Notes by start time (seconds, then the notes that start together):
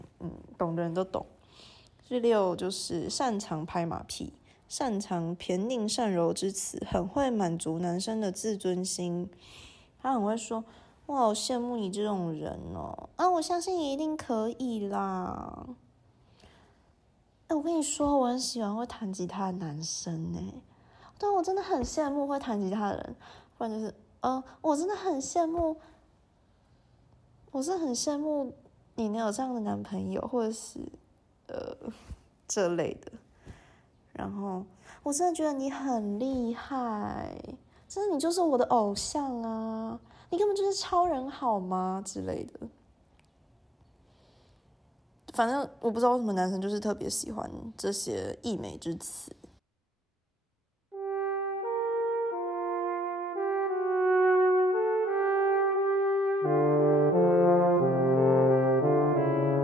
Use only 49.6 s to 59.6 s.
50.94 G4
51.63 A#4
52.32 F4
53.36 G4
53.69 F#4
54.73 A4
55.07 G4
55.77 G4
56.44 D3 F4
56.79 G4
57.12 F3 A4
57.47 F4
57.80 C3 G4
58.16 A4
58.49 G4
58.81 D3 F4
59.16 C#3 E4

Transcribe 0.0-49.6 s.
嗯，懂的人都懂。第六就是擅长拍马屁，擅长颦佞善柔之词，很会满足男生的自尊心。他很会说，我好羡慕你这种人哦，啊，我相信你一定可以啦。我跟你说，我很喜欢会弹吉他的男生呢。对，我真的很羡慕会弹吉他的人。不然就是，呃，我真的很羡慕，我是很羡慕你能有这样的男朋友，或者是呃这类的。然后，我真的觉得你很厉害，真的，你就是我的偶像啊！你根本就是超人，好吗？之类的。反正我不知道为什么男生就是特别喜欢这些溢美之词。